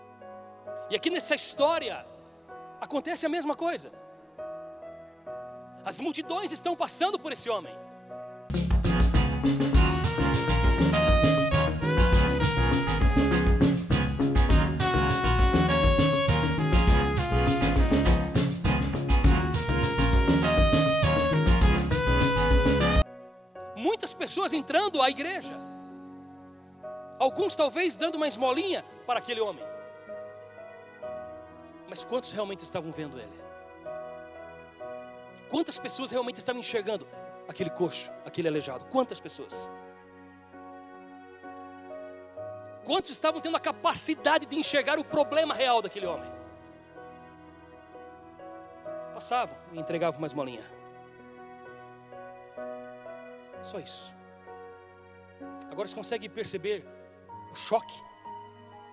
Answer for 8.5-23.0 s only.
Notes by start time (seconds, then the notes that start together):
Already playing: C#2
8.54 F3, closed hi-hat, shekere
8.70 muted clean electric guitar stroke, kick, closed hi-hat
8.84 G#1 F3 B3 C#4 G#4, snare, closed hi-hat, shekere
9.00 muted clean electric guitar stroke, kick, snare, shekere
9.14 C#2 D#3 F3 B3 C#4 G#4, kick, closed hi-hat, shekere
9.30 closed hi-hat
9.44 C#3, muted clean electric guitar stroke, snare, shekere
9.60 muted clean electric guitar stroke, snare, shekere
9.73 D#2 C#3 F#3 G#3 A#3 C#4 F4 F#4, kick, crash, shekere
9.89 muted clean electric guitar stroke
10.04 A#4, muted clean electric guitar stroke, closed hi-hat, shekere
10.18 C#2 D#3 G#3 A#3 C#4 F4, snare, closed hi-hat, shekere
10.34 muted clean electric guitar stroke, closed hi-hat, shekere
10.48 A#1 D#3 A#3 C#4 F4, shekere
10.63 G#3 C#4 F4, kick, open hi-hat, shekere
10.78 D#2 F3, muted clean electric guitar stroke, snare
10.93 F#3 A#3 C#4 F4 D#5, closed hi-hat, shekere
11.08 D#3, muted clean electric guitar stroke, kick
11.22 D#3, muted clean electric guitar stroke, snare, closed hi-hat, shekere
11.38 C#3, closed hi-hat, shekere
11.51 D#2 F#3 A#3 C#4 F4 C#5, closed hi-hat, shekere
11.68 D#3, muted clean electric guitar stroke
11.82 D#3 G#3 C#4 F#4 B4, muted clean electric guitar stroke, closed hi-hat, shekere
11.97 F3 A#3 C#4 F4, muted fingered electric bass stroke, kick, closed hi-hat, shekere
12.12 C#2 F3 G#3 B3 C#4 F4 G#4, kick, snare, closed hi-hat, shekere
12.28 muted clean electric guitar stroke, snare
12.40 D#3 A#4, muted clean electric guitar stroke, closed hi-hat, shekere
12.56 B1 G#3 B3 C#4 F4 G#4, shekere
12.71 C#3, muted clean electric guitar stroke, closed hi-hat, shekere
12.87 G#1 B3 C#4 G#4, shekere
13.00 C#3 G#3 C#4 G#4, kick, open hi-hat, shekere
13.16 C#2, muted clean electric guitar stroke, snare, closed hi-hat
13.31 F3 B3 C#4 G#4, closed hi-hat, shekere
13.47 muted clean electric guitar stroke, kick
13.60 C#3 F3, muted clean electric guitar stroke, snare, closed hi-hat, shekere
13.77 closed hi-hat, shekere
13.90 C#2 D#3 F3 B3 C#4 G#4, closed hi-hat, shekere
14.06 muted clean electric guitar stroke
14.19 C#3 G#3 C#4 F4, muted clean electric guitar stroke, closed hi-hat, shekere
14.35 B3 C#4 G#4, muted fingered electric bass stroke, kick, shekere
14.49 D#2 C#3 F#3 G#3 A#3 C#4 D#4 F4 F#4, muted clean electric guitar stroke, kick, closed hi-hat, shekere
14.64 muted clean electric guitar stroke
14.79 F#4, muted clean electric guitar stroke, snare, closed hi-hat, shekere
14.94 C#2 D#3 G#3 A#3 C#4 F4 F#4, closed hi-hat, shekere
15.09 muted clean electric guitar stroke, closed hi-hat, shekere
15.24 A#1 D#3 A#3 F4, shekere
15.38 G#3 C#4 F#4, kick, open hi-hat, shekere
15.53 D#2 F3, muted clean electric guitar stroke, snare
15.68 A#3 C#4 C#5, muted clean electric guitar stroke, closed hi-hat, shekere
15.83 D#3, muted clean electric guitar stroke, kick
15.98 D#3, muted clean electric guitar stroke, snare, closed hi-hat, shekere
16.13 C#3, closed hi-hat, shekere
16.28 D#2 F#3 A#3 C#4 F4 A#4, closed hi-hat, shekere
16.43 D#3, muted clean electric guitar stroke, snare
16.57 D#3 G#3 C#4 F#4 G#4, muted clean electric guitar stroke, closed hi-hat, shekere
16.72 F3 A#3 C#4 F4, kick, snare, closed hi-hat, shekere
16.87 C#2 F3 G#3 B3 C#4 F4 G#4, kick, closed hi-hat, shekere
17.02 muted clean electric guitar stroke
17.17 F4, muted clean electric guitar stroke, closed hi-hat, shekere
17.31 B1 G#3 B3 C#4 G#4, shekere
17.46 C#3, muted clean electric guitar stroke, closed hi-hat, shekere
17.61 G#1 B3 C#4 G#4, snare, shekere
17.76 C#3 G#3 C#4 D#4 F4, kick, snare, open hi-hat, shekere
17.91 C#2, muted clean electric guitar stroke, snare, closed hi-hat
18.05 F3 B3 C#4, muted clean electric guitar stroke, kick, closed hi-hat, shekere
18.20 muted clean electric guitar stroke
18.34 C#3 F3, muted clean electric guitar stroke, snare, closed hi-hat, shekere
18.50 closed hi-hat, shekere
18.64 C#2 D#3 F3 B3 C#4 G#4, snare, closed hi-hat, shekere
18.79 muted clean electric guitar stroke, snare
18.93 C#3 G#3 C#4 F4, muted clean electric guitar stroke, closed hi-hat, shekere
19.09 B3 C#4 G#4, muted fingered electric bass stroke, kick, shekere
19.23 D#2 C#3 F#3 G#3 A#3 C#4 F4 F#4, kick, closed hi-hat, shekere
19.39 muted clean electric guitar stroke
19.54 A#4, muted clean electric guitar stroke, closed hi-hat, shekere
19.68 C#2 D#3 G#3 A#3 C#4 F4, closed hi-hat, shekere
19.82 muted clean electric guitar stroke, closed hi-hat, shekere
19.98 A#1 C#3 A#3 C#4 F4, shekere
20.11 G#3 C#4 F#4, kick, open hi-hat, shekere
20.28 D#2 F3, muted clean electric guitar stroke, snare
20.42 F#3 A#3 C#4 F4 D#5, closed hi-hat, shekere
20.57 D#3, muted clean electric guitar stroke, kick
20.73 D#3, muted clean electric guitar stroke, snare, closed hi-hat, shekere
20.86 C#3, closed hi-hat, shekere
21.02 D#2 F#3 A#3 C#4 F4 C#5, closed hi-hat, shekere
21.16 D#3, muted clean electric guitar stroke, snare
21.31 D#3 G#3 C#4 F4 A#4, muted clean electric guitar stroke, closed hi-hat, shekere
21.46 F3 A#3 C#4 F4, muted fingered electric bass stroke, kick, closed hi-hat, shekere
21.61 C#2 F3 G#3 B3 C#4 F4 G#4, kick, closed hi-hat, shekere
21.76 muted clean electric guitar stroke, snare
21.90 D#3 B4, muted clean electric guitar stroke, closed hi-hat, shekere
22.06 B1 G#3 B3 C#4 D#4 G#4, shekere
22.21 C#3, muted clean electric guitar stroke, closed hi-hat, shekere
22.35 G#1 B3 C#4 G#4, shekere
22.50 C#3 G#3 C#4 G#4, kick, open hi-hat, shekere
22.65 C#2, muted clean electric guitar stroke, snare, closed hi-hat
22.80 F3 B3 C#4 G#4 D#5, closed hi-hat, shekere
22.96 muted clean electric guitar stroke, kick